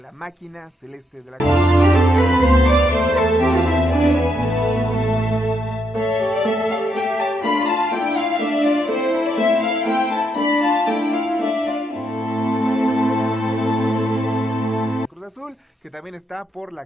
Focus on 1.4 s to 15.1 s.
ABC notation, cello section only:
X:1
M:3/4
L:1/16
Q:1/4=120
K:Am
V:1 name="Cello section"
F3 G A2 B2 c2 d2 | c2 A2 G F E2 D2 B,2 | B,4 A,4 z4 | A8 G4 |
F4 E4 D4 | E12 | D4 E4 D2 z2 | A,,12- |
A,,12 |]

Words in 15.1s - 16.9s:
Cruz Azul, que también está por la